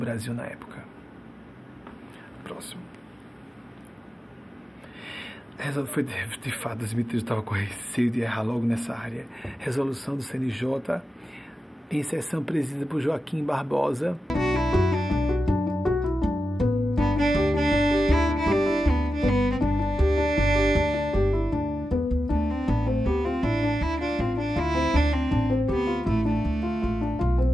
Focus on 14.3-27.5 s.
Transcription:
<<
  \new Staff \with { instrumentName = "Cello" } { \time 7/4 \key g \mixolydian \tempo 4 = 159 fis'8 e'4 d'4 r1 r8 | b8 d'4 d'4. \tuplet 3/2 { e'8. r16 e'8 } d'4 \tuplet 3/2 { b4 d'8 b4 c'8 } | d'1. r4 | a8 c'8 b8 a8 b8 c'8 d'4 e'8 d'8 c'8 d'8 e'4 |
d'8 c'4 r8 b4 a8 a2. r8 | }
  \new Staff \with { instrumentName = "Felt piano" } { \time 7/4 \key g \mixolydian d'8 d'8 fis'8 d'8 d'8 fis'8 d'8 d'8 fis'8 e'8 d'4 b4 | d'8 d'8 g'8 d'8 d'8 g'8 d'8 d'8 g'8 e'8 d'4 b4 | d'8 d'8 g'8 d'8 d'8 g'8 d'8 d'8 g'8 e'8 d'4 b4 | d'4 d'8 c'8 g'8 f'8 e'8 d'4 f'8 f'8 d'8 f'8 c'8 |
d'4 d'8 c'8 g'8 f'8 e'8 d'4 f'8 f'8 d'8 f'8 c'8 | }
  \new Staff \with { instrumentName = "Upright bass" } { \clef bass \time 7/4 \key g \mixolydian b,,4 fis,4 b,,4 fis,4 b,,4 fis,4 a,,4 | g,,4 d,4 g,,4 d,4 g,,4 d,4 g,,4 | g,,4 d,4 g,,4 d,4 g,,4 d,4 e,8 d,8 | d,4 a,,4 d,4 a,,4 d,4 a,,4 d,4 |
d,4 a,,4 d,4 a,,4 d,4 a,,4 b,,4 | }
>>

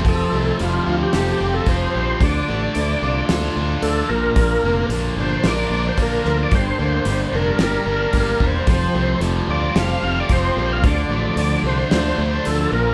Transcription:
<<
  \new Staff \with { instrumentName = "Tonewheel organ" } { \time 4/4 \key f \mixolydian \tempo 4 = 111 a'4 f'8. g'4 a'16 c''4 | d''2 r4 a'8 bes'8~ | bes'4 r8 c''8 d''8. c''16 bes'8. d''16 | c''4. bes'8 bes'4 bes'8 c''8~ |
c''4 r8 d''8 f''8. d''16 c''8. f''16 | d''4. c''8 c''4 a'8 bes'8 | }
  \new Staff \with { instrumentName = "Twelve-string acoustic guitar" } { \time 4/4 \key f \mixolydian <f a c' f' g'>8 <c' f' g'>8 <a c' f' g'>8 <c' f' g'>8 <f a c' f' g'>8 <c' f' g'>8 <a c' f' g'>8 <c' f' g'>8 | <d f d' f' a'>8 <d' a'>8 <f d' f' a'>8 <d' f' a'>8 <d f d' f' a'>8 <d' f' a'>8 <f d' f' a'>8 <f bes d' bes'>8 | <bes, d f bes d' bes'>8 <f bes d' bes'>8 <f bes d' bes'>8 <f bes d' bes'>8 <bes, d f bes d' bes'>8 <bes d'>8 <f bes d'>8 <f bes d' bes'>8 | <g, d g bes d' bes'>8 <g bes d' bes'>8 <g bes d' bes'>8 <g bes d' bes'>8 <g, d g bes d' bes'>8 <g bes d' bes'>8 <g bes d' bes'>8 <g bes d' bes'>8 |
<f g c' f' a'>8 <c' f' a'>8 <g c' f' a'>8 <c' f' a'>8 <f g c' f' a'>8 <c' f' a'>8 <g c' f' a'>8 <c' f' a'>8 | <d f d' f' a'>8 <d' f' a'>8 <f d' f' a'>8 <d' f' a'>8 <d f d' f' a'>8 <d' f' a'>8 <f d' f' a'>8 <f bes d' bes'>8 | }
  \new Staff \with { instrumentName = "Overdriven electric guitar" } { \time 4/4 \key f \mixolydian f8 c'8 g8 f'8 a'8 f'8 c'8 g8 | d8 d'8 a8 f'8 a'8 f'8 d'8 bes,8 | bes,8 bes8 f8 d'8 bes'8 d'8 bes8 f8 | g,8 bes8 g8 d'8 bes'8 d'8 bes8 g8 |
f8 c'8 g8 f'8 a'8 f'8 c'8 g8 | d8 f8 d8 a8 d'8 a8 f8 bes,8 | }
  \new Staff \with { instrumentName = "Distorted electric guitar" } { \time 4/4 \key f \mixolydian f8 a8 f8 c'8 g'8 c'8 f8 c'8 | d8 a8 d8 d'8 f'8 d'8 d8 bes,8 | bes,8 d8 d8 d'8 f'8 d'8 d8 d'8 | g,8 d8 g8 d'8 g'8 d'8 g8 d'8 |
f8 a8 f8 c'8 g'8 c'8 f8 c'8 | d8 a8 d8 d'8 f'8 d'8 d8 bes,8 | }
  \new Staff \with { instrumentName = "Fingered electric bass" } { \clef bass \time 4/4 \key f \mixolydian f,,8 c,8 f,,8 d,8 f,,8 f,,8 f,,8 bes,,8 | d,8 a,,8 d,8 c,8 d,8 d,8 d,8 bes,,8 | bes,,8 f,,8 bes,,8 g,,8 bes,,8 bes,,8 bes,,8 d,8 | g,,8 d,8 g,,8 f,,8 g,,8 g,,8 g,,8 e,,8 |
f,,8 c,8 f,,8 d,8 f,,8 f,,8 f,,8 bes,,8 | d,8 a,,8 d,8 c,8 d,8 d,8 d,8 bes,,8 | }
  \new DrumStaff \with { instrumentName = "Drums" } \drummode { \time 4/4 <hho bd>4 hho4 <hho sn>4 <hho bd>4 | <hho bd>4 hho4 <hho sn>4 hho4 | <hho bd>4 hho4 <hho sn>4 <hho bd>8 sn8 | <hho bd>4 hho4 <hho sn>4 <hho bd>8 bd8 |
<hho bd>4 hho4 <hho sn>4 <hho bd>4 | <hho bd>4 hho4 <hho sn>4 hho4 | }
>>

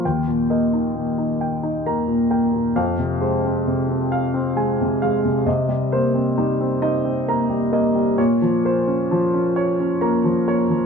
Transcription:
<<
  \new Staff \with { instrumentName = "Grand piano" } { \time 6/8 \key f \minor \tempo 4. = 44 g''8 ees''8 bes,8 g''8 bes''8 g''8 | f''8 c''8 c8 f''8 aes''8 f''8 | ees''8 c''8 g8 ees''8 bes''8 ees''8 | des''8 c''8 f8 des''8 bes''8 des''8 | }
  \new Staff \with { instrumentName = "Grand piano" } { \time 6/8 \key f \minor ees,16 bes,16 bes16 ees'8 ees'8 ees'16 bes16 bes,16 bes16 bes,16 | f,16 c16 aes16 c'8 c'8 c'16 aes16 c16 aes16 c16 | c16 g16 bes16 c'16 ees'16 c'16 ees'16 c'16 bes16 g16 bes16 g16 | bes,16 f16 bes16 des'8 des'8 des'16 bes16 f16 bes16 f16 | }
>>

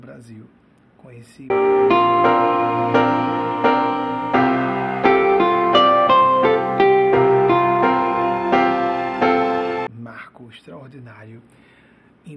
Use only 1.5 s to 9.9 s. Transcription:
<<
  \new Staff \with { instrumentName = "Clean electric guitar" } { \time 4/4 \key bes \lydian \tempo 4 = 86 g'8 f'2. r8 | r4 g'8 f'8 d''8 c''8 a'8 g'8~ | g'8 f'2. r8 | }
  \new Staff \with { instrumentName = "Grand piano" } { \time 4/4 \key bes \lydian <c' d' bes'>4 <c' d' bes'>4 <c' d' bes'>4 <c' d' bes'>4 | <c' f' g'>4 <c' f' a'>4 <c' f' g'>4 <c' f' g'>4 | <c' f' bes'>4 <c' f' bes'>4 <c' f' g'>4 <c' f' a'>4 | }
  \new Staff \with { instrumentName = "Grand piano" } { \clef bass \time 4/4 \key bes \lydian <bes,, bes,>2.~ <bes,, bes,>8 r8 | <c, c>1 | <c, c>1 | }
  \new Staff \with { instrumentName = "String section" } { \time 4/4 \key bes \lydian << { bes'1 | g'1 | a''1 | } \\ { <bes, f c' d'>1 | <c, c g f'>1~ | <c, c g f'>1 | } >> }
>>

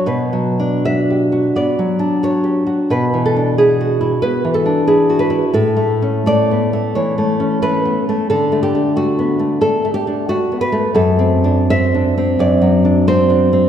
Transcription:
\new Staff \with { instrumentName = "Nylon-string guitar" } { \time 4/4 \key d \major \tempo 4 = 90 << { b'4 e''4 d''4 cis''4 | b'8 a'8 gis'4 b'8 a'8 gis'8 b'8 | a'4 d''4 cis''4 b'4 | a'8 g'8 fis'4 a'8 g'8 fis'8 b'8 |
\key d \mixolydian a'4 e''4 d''4 c''4 | } \\ { \tuplet 3/2 { b,8 fis8 d'8 fis'8 g'8 fis'8 b8 fis8 d'8 fis'8 g'8 fis'8 } | \tuplet 3/2 { b,8 e8 d'8 e'8 fis'8 e'8 b8 e8 d'8 e'8 fis'8 e'8 } | \tuplet 3/2 { a,8 a8 cis'8 a8 b8 a8 e8 a8 cis'8 a8 b8 a8 } | \tuplet 3/2 { d8 a8 d'8 a8 b8 a8 d'8 a8 d'8 a8 b8 a8 } |
\tuplet 3/2 { fis,8 c'8 d'8 c'8 d'8 c'8 fis,8 fis8 d'8 c'8 d'8 c'8 } | } >> }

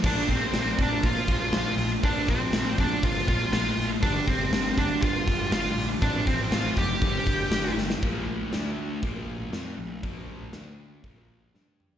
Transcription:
<<
  \new Staff \with { instrumentName = "Lead electric guitar" } { \time 4/4 \key bes \major \tempo 4 = 120 d''8 c''8 c''8 d''8 f''8 f''8 f''8. r16 | d''8 c''4 d''8 f''8 f''8 f''8. r16 | d''8 c''4 d''8 f''4 f''8. r16 | d''8 c''8 f''8 g''2 r8 |
r1 | r1 | }
  \new Staff \with { instrumentName = "Lead electric guitar" } { \time 4/4 \key bes \major d'8 c'8 c'8 d'8 f'8 f'8 f'8. r16 | d'8 c'4 d'8 f'8 f'8 f'8. r16 | d'8 c'4 d'8 f'4 f'8. r16 | d'8 c'8 f'8 g'2 r8 |
r1 | r1 | }
  \new Staff \with { instrumentName = "Overdriven electric guitar" } { \clef bass \time 4/4 \key bes \major <bes, f bes>1 | <bes, f bes>1 | <g, d g>1 | <f, c f>2 <g, d g>2 |
<bes, f bes>4 <d a d'>4 <bes, f bes>4 <f c' f'>8 <bes, f>8 | <bes, f bes>4 <d a d'>4 <bes, f bes>4 <g d' g'>4 | }
  \new Staff \with { instrumentName = "Overdriven electric guitar" } { \clef bass \time 4/4 \key bes \major <bes, f bes>2~ <bes, f bes>8 <bes, f bes>8 <bes, f bes>4 | <bes, f bes>2~ <bes, f bes>8 <bes, f bes>8 <bes, f bes>4 | <g, d g>2~ <g, d g>8 <g, d g>8 <g, d g>4 | <f, c f>2 <g, d g>2 |
<bes, f bes>4 <d a d'>4 <bes, f bes>4 <f c' f'>8 <bes, f>8 | <bes, f bes>4 <d a d'>4 <bes, f bes>4 <g d' g'>4 | }
  \new Staff \with { instrumentName = "Picked electric bass" } { \clef bass \time 4/4 \key bes \major bes,,8 bes,,8 bes,,8 bes,,8 bes,8 bes,,8 bes,,8 bes,,8 | bes,,8 bes,,8 bes,,8 bes,,8 g,,8 bes,,8 bes,,8 bes,,8 | g,,8 g,,8 g,,8 g,,8 g,8 g,,8 g,,8 bes,,8 | a,,8 a,,8 a,,8 fis,,8 g,,8 g,,8 g,,8 g,,8 |
bes,,4 d,4 bes,,4 f,8 bes,,8 | bes,,4 d,4 bes,,4 g,4 | }
  \new DrumStaff \with { instrumentName = "Drums" } \drummode { \time 4/4 <cymc bd>8 <hho bd>8 <hho sn>8 <hho bd>8 <hho bd>8 <hho bd>8 <hho sn>8 hho8 | <hho bd>8 <hho bd>8 <hho sn>8 <hho bd>8 <hho bd>8 <hho bd>8 <hho sn>8 hho8 | <hho bd>8 <hho bd>8 <hho sn>8 <hho bd>8 <hho bd>8 <hho bd>8 <hho sn>8 hho8 | <hho bd>8 <hho bd>8 <hho sn>8 <hho bd>8 <hho bd>8 <hho bd>8 <hho sn>8 sn16 sn16 |
<hho bd>4 <hho sn>4 <hho bd>4 <hho sn>4 | <hho bd>4 <hho sn>4 <hho bd>4 sn16 tommh16 toml16 tomfh16 | }
>>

